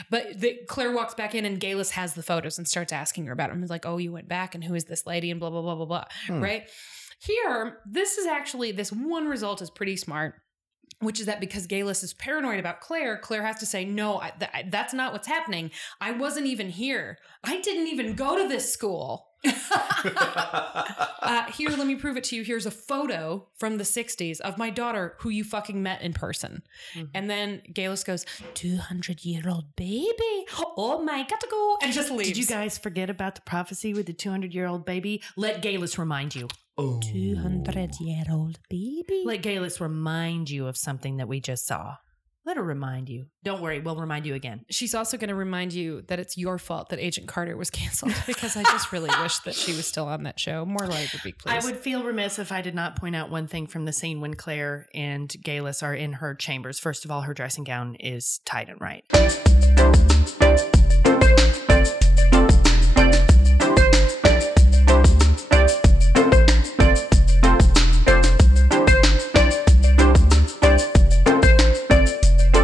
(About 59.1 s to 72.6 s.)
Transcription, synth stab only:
59.13 59.26 D4 medium
59.13 59.27 E4 medium
59.13 59.27 G4 medium
59.13 59.27 D5 medium
59.77 59.90 D4 medium
59.77 59.91 E4 medium
59.77 59.91 G4 medium
59.77 59.91 C5 loud
60.40 60.54 D4 medium
60.40 60.54 E4 medium
60.40 60.55 G4 medium
60.40 60.55 C5 medium
61.05 61.18 C4 medium
61.05 61.18 F4 medium
61.05 61.18 A4 medium
61.05 61.19 C5 medium
61.69 61.82 C4 medium
61.69 61.82 F4 medium
61.69 61.82 A4 medium
61.69 61.83 C5 medium
62.32 62.46 C4 medium
62.32 62.46 F4 medium
62.32 62.46 A4 medium
62.32 62.46 D5 loud
62.96 63.09 C4 medium
62.96 63.10 F4 medium
62.96 63.10 A4 medium
62.96 63.10 C5 medium
63.60 63.73 D4 medium
63.60 63.73 E4 medium
63.60 63.74 G4 medium
63.60 63.74 C5 medium
64.24 64.37 D4 medium
64.24 64.37 E4 medium
64.24 64.38 G4 medium
64.24 64.38 A4 medium
64.87 65.01 D4 loud
64.87 65.01 E4 medium
64.87 65.01 G4 medium
64.87 65.02 C5 loud
65.51 65.64 D4 medium
65.51 65.65 E4 medium
65.51 65.65 G4 medium
65.51 65.65 C5 medium
66.15 66.28 C4 medium
66.15 66.29 F4 medium
66.15 66.29 A4 medium
66.15 66.29 C5 medium
66.79 66.92 C4 medium
66.79 66.93 F4 medium
66.79 66.93 A4 medium
66.79 66.93 C5 medium
67.43 67.56 C4 medium
67.43 67.56 F4 medium
67.43 67.57 A4 medium
67.43 67.57 C5 loud
68.06 68.20 C4 medium
68.06 68.20 F4 medium
68.06 68.21 A4 medium
68.06 68.21 D5 medium
68.71 68.84 D4 medium
68.71 68.84 E4 medium
68.71 68.85 G4 medium
68.71 68.85 C5 medium
69.34 69.48 D4 medium
69.34 69.48 E4 medium
69.34 69.48 G4 medium
69.34 69.49 C5 medium
69.98 70.12 D4 medium
69.98 70.12 E4 medium
69.98 70.12 G4 medium
69.98 70.12 C5 loud
70.62 70.75 D4 medium
70.62 70.76 E4 medium
70.62 70.76 G4 medium
70.62 70.76 C5 medium
71.26 71.39 C4 medium
71.26 71.39 F4 medium
71.26 71.40 A4 medium
71.26 71.40 C5 medium
71.90 72.03 C4 medium
71.90 72.03 F4 medium
71.90 72.04 A4 medium
71.90 72.04 D5 medium
72.53 72.63 C4 medium
72.53 72.63 F4 medium
72.53 72.63 A4 medium
72.53 72.63 D5 loud

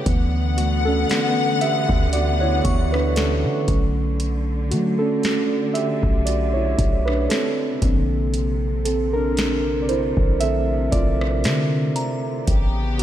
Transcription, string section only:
0.06 3.65 D3 medium
0.06 3.65 B3 medium
0.06 3.65 F#5 medium
3.68 7.78 D3 medium
7.82 12.43 C3 medium
12.47 13.03 C#3 medium
12.47 13.03 B3 medium
12.47 13.03 G4 medium

